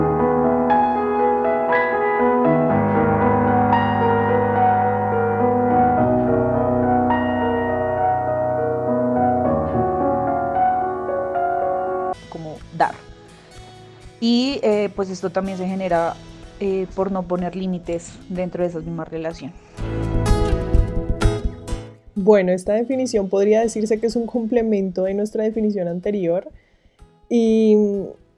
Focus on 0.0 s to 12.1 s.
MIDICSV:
0, 0, Header, 1, 2, 480
1, 0, Start_track
1, 0, Tempo, 1001669
1, 1291, Time_signature, 3, 2, 24, 8
1, 1291, Tempo, 1043478
1, 1771, Tempo, 1123596
1, 3211, Tempo, 1162791
1, 4171, Tempo, 1077199
1, 5372, End_track
2, 0, Start_track
2, 0, Title_t, "Grand piano"
2, 0, Program_c, 0, 0
2, 0, Control_c, 0, 64, 127
2, 0, Note_on_c, 0, 39, 60
2, 0, Note_on_c, 0, 51, 49
2, 0, Note_on_c, 0, 68, 56
2, 0, Note_on_c, 0, 71, 51
2, 92, Note_on_c, 0, 59, 54
2, 93, Note_off_c, 0, 71, 0
2, 93, Note_on_c, 0, 71, 58
2, 168, Note_off_c, 0, 68, 0
2, 169, Note_off_c, 0, 51, 0
2, 212, Note_on_c, 0, 76, 58
2, 289, Note_off_c, 0, 59, 0
2, 289, Note_off_c, 0, 71, 0
2, 335, Note_on_c, 0, 80, 82
2, 408, Note_off_c, 0, 76, 0
2, 457, Note_on_c, 0, 68, 57
2, 528, Note_off_c, 0, 80, 0
2, 571, Note_on_c, 0, 71, 60
2, 647, Note_off_c, 0, 68, 0
2, 692, Note_on_c, 0, 76, 63
2, 763, Note_off_c, 0, 71, 0
2, 810, Note_on_c, 0, 83, 49
2, 812, Note_on_c, 0, 71, 56
2, 826, Note_on_c, 0, 92, 49
2, 838, Note_on_c, 0, 95, 48
2, 883, Note_off_c, 0, 76, 0
2, 923, Note_on_c, 0, 68, 55
2, 1003, Note_off_c, 0, 71, 0
2, 1050, Note_on_c, 0, 71, 62
2, 1051, Note_on_c, 0, 59, 60
2, 1118, Note_off_c, 0, 68, 0
2, 1172, Note_on_c, 0, 76, 65
2, 1174, Note_on_c, 0, 51, 61
2, 1243, Note_off_c, 0, 59, 0
2, 1243, Note_off_c, 0, 71, 0
2, 1270, Note_off_c, 0, 83, 0
2, 1272, Note_off_c, 0, 39, 0
2, 1278, Note_off_c, 0, 92, 0
2, 1284, Note_off_c, 0, 95, 0
2, 1292, Note_off_c, 0, 51, 0
2, 1292, Note_off_c, 0, 76, 0
2, 1292, Note_on_c, 0, 71, 62
2, 1294, Note_on_c, 0, 32, 73
2, 1297, Control_c, 0, 64, 0
2, 1365, Control_c, 0, 64, 127
2, 1408, Note_on_c, 0, 70, 61
2, 1409, Note_on_c, 0, 39, 57
2, 1480, Note_off_c, 0, 71, 0
2, 1525, Note_on_c, 0, 59, 63
2, 1529, Note_on_c, 0, 71, 62
2, 1599, Note_off_c, 0, 70, 0
2, 1600, Note_off_c, 0, 39, 0
2, 1650, Note_on_c, 0, 78, 61
2, 1720, Note_off_c, 0, 59, 0
2, 1722, Note_off_c, 0, 71, 0
2, 1765, Note_on_c, 0, 82, 86
2, 1841, Note_off_c, 0, 78, 0
2, 1886, Note_on_c, 0, 70, 60
2, 1954, Note_off_c, 0, 82, 0
2, 2006, Note_on_c, 0, 71, 65
2, 2075, Note_off_c, 0, 70, 0
2, 2121, Note_on_c, 0, 78, 62
2, 2195, Note_off_c, 0, 71, 0
2, 2233, Note_on_c, 0, 71, 54
2, 2312, Note_off_c, 0, 78, 0
2, 2361, Note_on_c, 0, 70, 55
2, 2429, Note_off_c, 0, 71, 0
2, 2480, Note_on_c, 0, 59, 48
2, 2480, Note_on_c, 0, 71, 57
2, 2555, Note_off_c, 0, 70, 0
2, 2608, Note_on_c, 0, 39, 48
2, 2612, Note_on_c, 0, 78, 57
2, 2676, Note_off_c, 0, 59, 0
2, 2676, Note_off_c, 0, 71, 0
2, 2710, Note_off_c, 0, 32, 0
2, 2725, Note_on_c, 0, 75, 55
2, 2727, Note_on_c, 0, 35, 58
2, 2728, Note_off_c, 0, 39, 0
2, 2730, Note_off_c, 0, 78, 0
2, 2734, Control_c, 0, 64, 0
2, 2805, Control_c, 0, 64, 127
2, 2855, Note_on_c, 0, 42, 46
2, 2855, Note_on_c, 0, 70, 46
2, 2920, Note_off_c, 0, 75, 0
2, 2969, Note_on_c, 0, 59, 47
2, 2969, Note_on_c, 0, 75, 51
2, 3044, Note_off_c, 0, 42, 0
2, 3045, Note_off_c, 0, 70, 0
2, 3091, Note_on_c, 0, 78, 47
2, 3162, Note_off_c, 0, 59, 0
2, 3162, Note_off_c, 0, 75, 0
2, 3208, Note_on_c, 0, 82, 64
2, 3282, Note_off_c, 0, 78, 0
2, 3336, Note_on_c, 0, 70, 44
2, 3398, Note_off_c, 0, 82, 0
2, 3450, Note_on_c, 0, 75, 44
2, 3522, Note_off_c, 0, 70, 0
2, 3569, Note_on_c, 0, 78, 44
2, 3640, Note_off_c, 0, 75, 0
2, 3692, Note_on_c, 0, 75, 44
2, 3760, Note_off_c, 0, 78, 0
2, 3816, Note_on_c, 0, 70, 41
2, 3884, Note_off_c, 0, 75, 0
2, 3940, Note_on_c, 0, 75, 43
2, 3941, Note_on_c, 0, 59, 40
2, 4008, Note_off_c, 0, 70, 0
2, 4057, Note_on_c, 0, 78, 45
2, 4060, Note_on_c, 0, 42, 38
2, 4128, Note_off_c, 0, 75, 0
2, 4129, Note_off_c, 0, 59, 0
2, 4154, Note_off_c, 0, 35, 0
2, 4173, Note_off_c, 0, 78, 0
2, 4174, Note_off_c, 0, 42, 0
2, 4177, Control_c, 0, 64, 0
2, 4177, Note_on_c, 0, 39, 50
2, 4177, Note_on_c, 0, 73, 48
2, 4264, Control_c, 0, 64, 127
2, 4306, Note_on_c, 0, 46, 40
2, 4306, Note_on_c, 0, 66, 44
2, 4372, Note_off_c, 0, 73, 0
2, 4424, Note_on_c, 0, 61, 42
2, 4425, Note_on_c, 0, 73, 45
2, 4497, Note_off_c, 0, 46, 0
2, 4497, Note_off_c, 0, 66, 0
2, 4545, Note_on_c, 0, 77, 46
2, 4616, Note_off_c, 0, 61, 0
2, 4616, Note_off_c, 0, 73, 0
2, 4669, Note_on_c, 0, 78, 62
2, 4735, Note_off_c, 0, 77, 0
2, 4788, Note_on_c, 0, 66, 42
2, 4856, Note_off_c, 0, 78, 0
2, 4906, Note_on_c, 0, 73, 45
2, 4974, Note_off_c, 0, 66, 0
2, 5024, Note_on_c, 0, 77, 48
2, 5092, Note_off_c, 0, 73, 0
2, 5143, Note_on_c, 0, 73, 42
2, 5209, Note_off_c, 0, 77, 0
2, 5256, Note_on_c, 0, 66, 45
2, 5328, Note_off_c, 0, 73, 0
2, 5372, Note_off_c, 0, 39, 0
2, 5372, Note_off_c, 0, 66, 0
2, 5372, End_track
0, 0, End_of_file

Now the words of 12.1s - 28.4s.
como dar. Y eh, pues esto también se genera eh, por no poner límites dentro de esa misma relación. Bueno, esta definición podría decirse que es un complemento de nuestra definición anterior y